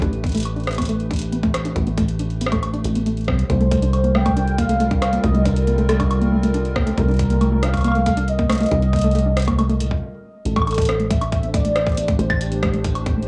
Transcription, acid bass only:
0.02 1.71 A1 loud
1.76 2.84 A1 loud
2.84 3.29 A1 medium
3.28 3.44 C2 medium
3.50 5.19 C2 loud
5.24 6.93 C2 loud
6.98 8.67 C2 loud
8.71 10.02 C2 loud
10.45 12.15 A1 loud
12.19 13.27 A1 loud

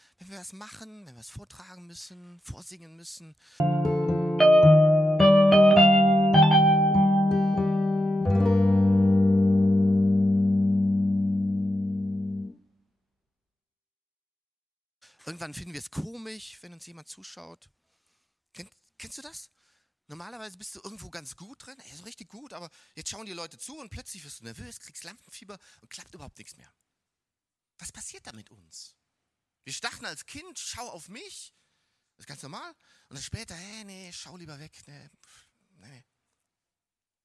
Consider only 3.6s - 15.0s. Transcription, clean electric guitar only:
3.60 4.03 F5 medium
4.40 5.20 D#5 medium
5.20 5.50 D5 medium
5.52 5.70 D#5 medium
5.71 5.76 D#5 medium
5.77 6.34 F5 medium
6.34 6.42 G5 medium
6.43 6.51 A5 medium
6.51 7.54 G5 medium

